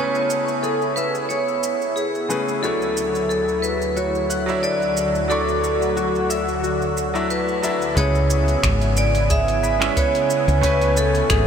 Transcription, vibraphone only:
0, 0, Header, 1, 2, 480
1, 0, Start_track
1, 0, Tempo, 666667
1, 1896, Time_signature, 4, 2, 24, 8
1, 8253, End_track
2, 0, Start_track
2, 0, Title_t, "Vibraphone"
2, 0, Program_c, 0, 11
2, 0, Note_on_c, 0, 73, 81
2, 453, Note_on_c, 0, 69, 74
2, 469, Note_off_c, 0, 73, 0
2, 562, Note_off_c, 0, 69, 0
2, 691, Note_on_c, 0, 71, 82
2, 800, Note_off_c, 0, 71, 0
2, 928, Note_on_c, 0, 73, 83
2, 1410, Note_on_c, 0, 68, 81
2, 1426, Note_off_c, 0, 73, 0
2, 1892, Note_on_c, 0, 69, 83
2, 1907, Note_off_c, 0, 68, 0
2, 2363, Note_off_c, 0, 69, 0
2, 2372, Note_on_c, 0, 69, 79
2, 2610, Note_on_c, 0, 71, 91
2, 2621, Note_off_c, 0, 69, 0
2, 2836, Note_off_c, 0, 71, 0
2, 2855, Note_on_c, 0, 73, 93
2, 3334, Note_on_c, 0, 74, 97
2, 3350, Note_off_c, 0, 73, 0
2, 3815, Note_on_c, 0, 69, 74
2, 3829, Note_off_c, 0, 74, 0
2, 5227, Note_off_c, 0, 69, 0
2, 5259, Note_on_c, 0, 71, 85
2, 5742, Note_on_c, 0, 73, 97
2, 5752, Note_off_c, 0, 71, 0
2, 6430, Note_off_c, 0, 73, 0
2, 6465, Note_on_c, 0, 74, 101
2, 6704, Note_on_c, 0, 76, 104
2, 6707, Note_off_c, 0, 74, 0
2, 7182, Note_on_c, 0, 73, 98
2, 7194, Note_off_c, 0, 76, 0
2, 7665, Note_on_c, 0, 71, 88
2, 7673, Note_off_c, 0, 73, 0
2, 7884, Note_off_c, 0, 71, 0
2, 7903, Note_on_c, 0, 69, 85
2, 8253, Note_off_c, 0, 69, 0
2, 8253, End_track
0, 0, End_of_file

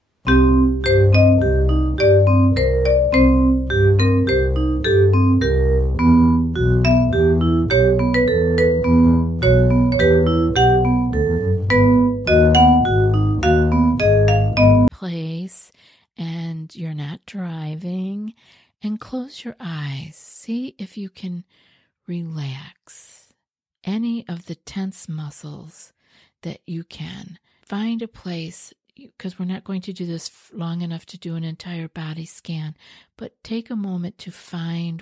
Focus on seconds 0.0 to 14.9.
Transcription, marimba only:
0, 0, Header, 1, 2, 480
1, 0, Start_track
1, 0, Tempo, 572519
1, 220, Time_signature, 5, 2, 24, 8
1, 12475, End_track
2, 0, Start_track
2, 0, Title_t, "Marimba"
2, 0, Program_c, 0, 12
2, 236, Note_on_c, 0, 67, 66
2, 719, Note_on_c, 0, 72, 74
2, 722, Note_off_c, 0, 67, 0
2, 957, Note_off_c, 0, 72, 0
2, 960, Note_on_c, 0, 75, 74
2, 1677, Note_on_c, 0, 74, 74
2, 1691, Note_off_c, 0, 75, 0
2, 2154, Note_on_c, 0, 72, 66
2, 2162, Note_off_c, 0, 74, 0
2, 2393, Note_off_c, 0, 72, 0
2, 2393, Note_on_c, 0, 74, 67
2, 2631, Note_on_c, 0, 72, 75
2, 2633, Note_off_c, 0, 74, 0
2, 3350, Note_on_c, 0, 70, 62
2, 3366, Note_off_c, 0, 72, 0
2, 3591, Note_off_c, 0, 70, 0
2, 3595, Note_on_c, 0, 72, 60
2, 4062, Note_on_c, 0, 69, 64
2, 4080, Note_off_c, 0, 72, 0
2, 4542, Note_on_c, 0, 67, 49
2, 4553, Note_off_c, 0, 69, 0
2, 4874, Note_off_c, 0, 67, 0
2, 5741, Note_on_c, 0, 76, 69
2, 6463, Note_on_c, 0, 73, 72
2, 6480, Note_off_c, 0, 76, 0
2, 6827, Note_on_c, 0, 71, 66
2, 6830, Note_off_c, 0, 73, 0
2, 7184, Note_off_c, 0, 71, 0
2, 7194, Note_on_c, 0, 71, 62
2, 7904, Note_on_c, 0, 73, 72
2, 7926, Note_off_c, 0, 71, 0
2, 8309, Note_off_c, 0, 73, 0
2, 8319, Note_on_c, 0, 73, 50
2, 8377, Note_off_c, 0, 73, 0
2, 8384, Note_on_c, 0, 71, 64
2, 8857, Note_on_c, 0, 78, 72
2, 8874, Note_off_c, 0, 71, 0
2, 9544, Note_off_c, 0, 78, 0
2, 9811, Note_on_c, 0, 71, 73
2, 10290, Note_on_c, 0, 75, 75
2, 10309, Note_off_c, 0, 71, 0
2, 10519, Note_on_c, 0, 78, 83
2, 10541, Note_off_c, 0, 75, 0
2, 11259, Note_on_c, 0, 77, 78
2, 11271, Note_off_c, 0, 78, 0
2, 11734, Note_on_c, 0, 75, 68
2, 11753, Note_off_c, 0, 77, 0
2, 11973, Note_on_c, 0, 77, 71
2, 11984, Note_off_c, 0, 75, 0
2, 12215, Note_on_c, 0, 75, 77
2, 12223, Note_off_c, 0, 77, 0
2, 12475, Note_off_c, 0, 75, 0
2, 12475, End_track
0, 0, End_of_file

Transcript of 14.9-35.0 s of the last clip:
place and you're not driving and close your eyes. See if you can relax any of the tense muscles that you can. Find a place because we're not going to do this long enough to do an entire body scan, but take a moment to find